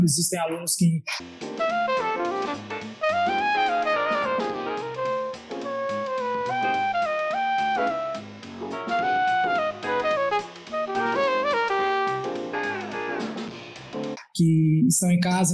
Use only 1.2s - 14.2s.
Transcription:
Already playing: upright bass F2
1.40 upright bass D#2, grand piano D#3 A3 C4 D4 G4, kick, hi-hat pedal, ride
1.57 trumpet E5, snare, ride
1.69 upright bass D2, trumpet F5, kick, ride
1.88 trumpet C5
1.97 upright bass F2, saxophone section G3 D4 A4, kick, hi-hat pedal, ride
2.01 trumpet A4
2.14 grand piano F3 A#3 C4 D4 C5, muted upright bass stroke
2.18 trumpet F4
2.24 upright bass A#2, kick, ride
2.31 trumpet G4, snare
2.42 snare, ride
2.47 trumpet D4
2.53 upright bass G#2, kick, hi-hat pedal
2.69 saxophone section F3 A#3 D4 A4, ride
2.81 upright bass A2, kick, ride
2.97 muted upright bass stroke
3.02 trumpet D#5
3.09 upright bass G2, kick, hi-hat pedal, ride
3.13 trumpet F5
3.25 grand piano F3 G#3 C4 D#4 G4, trumpet G5, snare, ride
3.37 upright bass F2, kick, ride
3.41 trumpet G#5
3.53 saxophone section F3 C4 D#4 G#4
3.57 trumpet G5
3.65 upright bass D#2, trumpet F5, kick, hi-hat pedal, ride
3.82 trumpet D#5, ride
3.92 upright bass A#1, saxophone section G#3 C4 D4 A#4
3.97 trumpet D5
4.06 trumpet D#5
4.10 snare
4.15 trumpet D5
4.20 upright bass D2, floor tom, hi-hat pedal
4.25 trumpet C5
4.37 grand piano F3 A#3 C4 D#4 G4, trumpet G#4, snare
4.50 upright bass D#2, kick, crash
4.54 trumpet G4
4.65 saxophone section G3 C4 D#4 A#4
4.69 trumpet G#4
4.77 upright bass C2, kick, hi-hat pedal, ride
4.82 trumpet A#4
4.94 trumpet C5, ride
5.05 upright bass D2, kick, ride
5.33 upright bass D#2, kick, hi-hat pedal, ride
5.49 grand piano F3 A#3 C4 C#4 G#4, ride
5.61 upright bass A#2, trumpet C#5, kick, ride
5.89 upright bass G#2, kick, hi-hat pedal, ride
6.06 trumpet C5, muted upright bass stroke, ride
6.17 upright bass A2, trumpet B4, kick, ride
6.34 kick
6.45 upright bass B2, kick, hi-hat pedal, ride
6.51 trumpet G5
6.61 grand piano G#3 A#3 C4 D#4 G4, saxophone section G#3 D#4 G4 C5, ride
6.73 upright bass G#2, kick, ride
6.94 trumpet F5
7.02 upright bass F2, kick, hi-hat pedal, ride
7.06 trumpet D#5
7.19 ride
7.30 upright bass D#2, trumpet G5, kick, ride
7.58 upright bass D2, kick, hi-hat pedal, ride
7.75 grand piano E3 B3 C#4 D#4 G#4, saxophone section G#3 C#4 E4 B4, trumpet F5, ride
7.86 upright bass C#2, kick, ride
7.91 trumpet E5
8.14 upright bass G#1, kick, hi-hat pedal, ride
8.42 upright bass F#1, kick, ride
8.60 grand piano F#3 A#3 C#4 E4 G#4
8.70 upright bass A#1, saxophone section F#3 C#4 E4 A#4, hi-hat pedal
8.87 trumpet F5, snare
8.98 upright bass B1, grand piano F#3 B3 C#4 D#4 G#4, kick, crash
9.03 trumpet F#5
9.16 kick
9.27 upright bass A#1, kick, hi-hat pedal, ride
9.44 grand piano F#3 B3 C#4 D#4 G#4, trumpet F5, kick, ride
9.55 upright bass G#1, kick, ride
9.59 trumpet D#5
9.73 trumpet F#4
9.82 upright bass F#1, saxophone section F#3 B3 D#4 G#4, kick, hi-hat pedal, ride
9.87 trumpet B4
9.99 ride
10.04 trumpet D#5
10.11 upright bass A#1, kick, ride
10.17 trumpet C#5
10.31 trumpet G#4
10.39 upright bass F2, kick, hi-hat pedal, ride
10.55 ride
10.67 upright bass D#2, kick, ride
10.73 trumpet D#5
10.88 trumpet G4
10.95 upright bass A#2, saxophone section D#3 A#3 G4, kick, hi-hat pedal, ride
11.01 trumpet A#4, snare
11.12 grand piano G#3 A#3 C4 D#4 G4, trumpet C#5, snare, ride
11.23 upright bass G#2, kick, ride
11.28 trumpet C5
11.33 upright bass G2
11.41 upright bass D#2, trumpet D5
11.51 upright bass G2, trumpet A#4, kick, hi-hat pedal, ride
11.68 trumpet G4, ride
11.77 upright bass D#2, saxophone section D#3 G#3 C4 G4, kick
12.07 upright bass C2, kick, hi-hat pedal, ride
12.23 grand piano F3 A#3 C4 D4 G#4, ride
12.34 upright bass A#1, kick, ride
12.52 saxophone section F3 A#3 D4 G#4
12.63 upright bass G#1, kick, hi-hat pedal, ride
12.80 ride
12.91 upright bass A#1, saxophone section F3 A#3 D4 G#4, kick, ride
13.07 grand piano F3 A#3 C4 D4 G#4
13.19 upright bass D2, snare, hi-hat pedal
13.36 snare
13.47 upright bass A#1, kick, crash
13.76 upright bass C2, kick, hi-hat pedal, ride
13.86 upright bass A#1
13.93 upright bass A1, grand piano D3 A3 C4, ride
14.03 upright bass D2, kick, ride

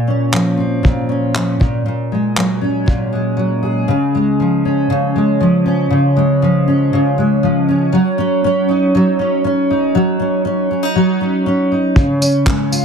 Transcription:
Already playing: steel-string acoustic guitar A#2
0.07 steel-string acoustic guitar C#4
0.32 steel-string acoustic guitar F3, clap
0.57 steel-string acoustic guitar C4
0.83 steel-string acoustic guitar A#2, kick
1.09 steel-string acoustic guitar C#4
1.34 steel-string acoustic guitar F3, clap
1.60 steel-string acoustic guitar A#2, kick
1.86 steel-string acoustic guitar A#2
2.12 steel-string acoustic guitar G#3
2.37 steel-string acoustic guitar F#3, clap
2.61 steel-string acoustic guitar C#4
2.86 steel-string acoustic guitar A#2, kick
3.13 steel-string acoustic guitar G#3
3.37 steel-string acoustic guitar F#3
3.63 steel-string acoustic guitar G#4
3.88 steel-string acoustic guitar C#3
4.15 steel-string acoustic guitar G#3
4.40 steel-string acoustic guitar F3
4.65 steel-string acoustic guitar C#4
4.90 steel-string acoustic guitar C#3
5.16 steel-string acoustic guitar G#3
5.40 steel-string acoustic guitar F3
5.66 steel-string acoustic guitar C#4
5.90 steel-string acoustic guitar C#3
6.16 steel-string acoustic guitar G#3
6.42 steel-string acoustic guitar F3
6.68 steel-string acoustic guitar C#4
6.93 steel-string acoustic guitar C#3
7.18 steel-string acoustic guitar G#3
7.43 steel-string acoustic guitar F3
7.69 steel-string acoustic guitar C#4
7.92 steel-string acoustic guitar F#3
8.18 steel-string acoustic guitar C#4
8.44 steel-string acoustic guitar C#4
8.69 steel-string acoustic guitar D#4
8.95 steel-string acoustic guitar F#3
9.19 steel-string acoustic guitar C#4
9.44 steel-string acoustic guitar C#4
9.71 steel-string acoustic guitar D#4
9.95 steel-string acoustic guitar F#3
10.20 steel-string acoustic guitar C#4
10.45 steel-string acoustic guitar C#4
10.71 steel-string acoustic guitar C#4
10.83 steel-string acoustic guitar D#4
10.95 steel-string acoustic guitar F#3
11.21 steel-string acoustic guitar C#4
11.46 steel-string acoustic guitar C#4
11.72 steel-string acoustic guitar D#4
11.96 steel-string acoustic guitar C#3, kick
12.21 steel-string acoustic guitar C#4, tambourine
12.46 steel-string acoustic guitar G#3, kick, clap
12.72 steel-string acoustic guitar F4, tambourine

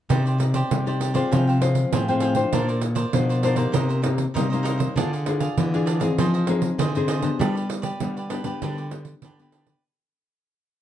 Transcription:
0.09 nylon-string guitar C3 C4 D#4 G4 D5, cavaquinho D#4 G4 C5 D5, pandeiro
0.26 cavaquinho G4 C5 D5, pandeiro
0.38 nylon-string guitar D#4 G4 D5, muted cavaquinho stroke, pandeiro
0.54 cavaquinho G4 C5 D5, pandeiro
0.71 nylon-string guitar C3 G3, pandeiro
0.86 nylon-string guitar D#4 G4 D5, cavaquinho G4 C5 D5, pandeiro
1.00 cavaquinho D#4 G4 C5 D5, pandeiro
1.14 nylon-string guitar C4 F4 G#4 C5, cavaquinho G4 C5 D5, pandeiro
1.31 nylon-string guitar C3 F3, cavaquinho G#4 C5 F5 G5, pandeiro
1.47 cavaquinho C5 F5 G5, pandeiro
1.61 nylon-string guitar C4 F4 G#4 C5, muted cavaquinho stroke, pandeiro
1.75 pandeiro
1.92 nylon-string guitar A2 F3, cavaquinho G#4 C5 F5 G5, pandeiro
2.08 nylon-string guitar C4 F4 G#4 C5, cavaquinho C5 F5 G5, pandeiro
2.20 cavaquinho G#4 C5 F5 G5, pandeiro
2.35 nylon-string guitar D4 F4 C5, cavaquinho C5 F5 G5, pandeiro
2.53 nylon-string guitar A#2 A#3, cavaquinho D4 A#4 C5 D5, pandeiro
2.68 cavaquinho A#4 C5 D5, pandeiro
2.81 muted cavaquinho stroke, pandeiro
2.95 cavaquinho A#4 C5 D5, pandeiro
3.13 nylon-string guitar B2 F3 D4 F4 C5, pandeiro
3.29 cavaquinho A#4 C5 D5, pandeiro
3.43 cavaquinho D4 A#4 C5 D5, nylon-string guitar D4 F4 C5, pandeiro
3.56 nylon-string guitar A#3 D#4 G4, cavaquinho A#4 C5 D5, pandeiro
3.72 nylon-string guitar C3, cavaquinho D#4 A#4 C5 D#5, pandeiro
3.89 cavaquinho A#4 C5 D#5, pandeiro
4.02 nylon-string guitar A#3 D#4 G4, muted cavaquinho stroke, pandeiro
4.18 pandeiro
4.34 nylon-string guitar C3 G3 A#3 D#4 G4, cavaquinho D#4 A#4 C5 D#5, pandeiro
4.50 nylon-string guitar A#3, cavaquinho A#4 C5 D#5, pandeiro
4.54 nylon-string guitar D#4 G4
4.63 cavaquinho D#4 A#4 C5 D#5, pandeiro
4.78 cavaquinho A#4 C5 D#5, pandeiro
4.96 nylon-string guitar D3 D4 F4 G#4, cavaquinho D4 G#4 D5 F5, pandeiro
5.13 cavaquinho G#4 D5 F5, pandeiro
5.26 nylon-string guitar D4 F4 G#4, muted cavaquinho stroke, pandeiro
5.40 cavaquinho G#4 D5 F5, pandeiro
5.58 nylon-string guitar D3 E3, pandeiro
5.74 nylon-string guitar D4 F4 G#4, cavaquinho G#4 D5 F5, pandeiro
5.86 cavaquinho D4 G#4 D5 F5, pandeiro
6.00 nylon-string guitar C4 D#4 G#4, cavaquinho G#4 D5 F5, pandeiro
6.18 nylon-string guitar F3, cavaquinho F4 G#4 C5 D#5, pandeiro
6.34 cavaquinho G#4 C5 D#5, pandeiro
6.47 nylon-string guitar C4 D#4 G#4, muted cavaquinho stroke, pandeiro
6.62 pandeiro
6.78 nylon-string guitar C3 D3, cavaquinho F4 G#4 C5 D#5, pandeiro
6.95 nylon-string guitar C4 D#4 G#4, cavaquinho G#4 C5 D#5, pandeiro
7.08 cavaquinho F4 G#4 C5 D#5, pandeiro
7.22 nylon-string guitar B3 D4 G4, cavaquinho G#4 C5 D#5, pandeiro
7.39 nylon-string guitar G3, cavaquinho D4 G4 B4 D5, pandeiro
7.55 cavaquinho G4 B4 D5, pandeiro
7.69 muted cavaquinho stroke, pandeiro
7.82 cavaquinho G4 B4 D5, pandeiro
8.00 nylon-string guitar D3 G3 B3 D4 G4, pandeiro
8.17 cavaquinho G4 B4 D5, pandeiro
8.30 nylon-string guitar B3 D4 G4, cavaquinho D4 G4 B4 D5, pandeiro
8.44 nylon-string guitar B3 D4 G4, cavaquinho G4 B4 D5, pandeiro
8.62 nylon-string guitar D3 G3, cavaquinho D4 G4 B4 D5, pandeiro
8.78 cavaquinho G4 B4 D5, pandeiro
8.91 nylon-string guitar B3 D4 G4, muted cavaquinho stroke, pandeiro
9.05 pandeiro
9.22 nylon-string guitar D3, cavaquinho D4 G4 B4 D5, pandeiro
9.39 nylon-string guitar B3 D4 G4, cavaquinho G4 B4 D5, pandeiro
9.52 cavaquinho D4 G4 B4 D5, pandeiro
9.67 cavaquinho G4 B4 D5, pandeiro

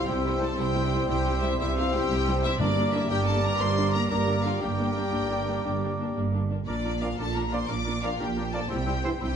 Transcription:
Already playing: trombone section G2 G3, french horn section C4 E4, trumpet C5
0.07 double bass section C2, cello section C3, viola section G3 E4, clarinet G4, violin section G4 G5, cor anglais C5, flute E6
0.24 viola section G3 E4
0.40 viola section G3 E4, violin section A4 A5
0.57 double bass section C2, cello section C3, viola section G3 E4, violin section G4 G5, clarinet G4, cor anglais C5, flute E6
0.74 viola section G3 E4
0.92 viola section G3 E4
1.08 double bass section C2, cello section C3, viola section G3 E4, violin section G4 G5, clarinet G4, cor anglais C5, flute E6
1.26 viola section G3 E4
1.42 viola section G3 E4, violin section E4 E5
1.58 double bass section C2, cello section C3, viola section G3 E4, violin section E4 E5, clarinet G4, cor anglais C5, flute E6
1.76 viola section G3 E4, violin section F4 F5
1.92 viola section G3 E4, violin section G4 G5
2.09 double bass section C2, cello section C3, viola section G3 E4
2.27 viola section G3 E4
2.43 viola section G3 E4, violin section E4 E5
2.58 double bass section G1, trombone section G2 G3, timpani G2, cello section G2, french horn section A#3 D4, viola section A#3 D4, violin section D4 D5, clarinet G4, cor anglais A#4, trumpet D5, flute D6
2.77 viola section A#3 D4
2.93 viola section A#3 D4, violin section E4 E5
3.09 double bass section G1, cello section G2, trombone section G2 G3, french horn section A#3 D4, viola section A#3 D4, violin section G4 G5, clarinet G4, cor anglais A#4, trumpet D5, flute D6
3.26 viola section A#3 D4, violin section A4 A5
3.42 viola section A#3 D4, violin section A#4 A#5
3.59 double bass section G1, cello section G2, viola section A#3 D4, violin section C5 C6
3.76 viola section A#3 D4
3.92 viola section A#3 D4, violin section A#4 A#5
4.09 double bass section G1, cello section G2, trombone section G2 G3, viola section A#3 D4, french horn section A#3 D4, clarinet G4, violin section A#4 A#5, cor anglais A#4, trumpet D5, flute D6
4.26 viola section A#3 D4
4.43 viola section A#3 D4, violin section F4 F5
4.61 double bass section G1, cello section G2, trombone section G2 G3, viola section A#3 D4, french horn section A#3 D4, violin section G4 G5, clarinet G4, cor anglais A#4, trumpet D5, flute D6
4.78 viola section A#3 D4
4.95 viola section A#3 D4
5.12 double bass section G1, cello section G2, viola section A#3 D4
5.29 viola section A#3 D4
5.47 viola section A#3 D4
5.64 double bass section G1, cello section G2, viola section A#3 D4
5.82 viola section A#3 D4
5.99 viola section A#3 D4
6.16 double bass section G1, cello section G2, viola section A#3 D4
6.33 viola section A#3 D4
6.49 viola section A#3 D4
6.66 double bass section A#1, cello section A#2, viola section A#3 D4, violin section D4 D5, clarinet F4, cor anglais A#4, flute D6
6.84 viola section A#3 D4, clarinet F4, cor anglais A#4, flute D6
7.01 trombone section A#2 F3, french horn section A#3 D4, viola section A#3 D4, clarinet F4, violin section F4 F5, cor anglais A#4, trumpet D5, flute D6
7.17 double bass section A#1, cello section A#2, viola section A#3 D4, clarinet F4, violin section A4 A5, cor anglais A#4, flute D6
7.34 viola section A#3 D4, clarinet F4, cor anglais A#4, violin section A#4 A#5, flute D6
7.50 trombone section A#2 F3, viola section A#3 D4, french horn section A#3 D4, clarinet F4, cor anglais A#4, violin section C5 C6, trumpet D5
7.55 flute D6
7.68 double bass section A#1, cello section A#2, viola section A#3 D4, clarinet F4, cor anglais A#4, violin section D5 D6, flute D6
7.85 viola section A#3 D4, clarinet F4, cor anglais A#4, flute D6
8.02 trombone section A#2 F3, viola section A#3 D4, french horn section A#3 D4, clarinet F4, violin section F4 F5, cor anglais A#4, trumpet D5, flute D6
8.19 double bass section A#1, cello section A#2, viola section A#3 D4, clarinet F4, violin section G4 G5, cor anglais A#4, flute D6
8.36 viola section A#3 D4, clarinet F4, cor anglais A#4, flute D6
8.53 trombone section A#2 F3, french horn section A#3 D4, viola section A#3 D4, clarinet F4, violin section A4 A5, cor anglais A#4, trumpet D5, flute D6
8.68 double bass section C2, cello section C3, viola section G3 E4, clarinet E4, violin section G4 G5, cor anglais C5, flute E6
8.86 viola section G3 E4, clarinet E4, cor anglais C5, flute E6
9.03 trombone section G2 E3, viola section G3 E4, french horn section C4 E4, clarinet E4, trumpet C5, cor anglais C5, flute E6
9.19 double bass section C2, cello section C3, viola section G3 E4, clarinet E4, violin section G4 G5, cor anglais C5, flute E6

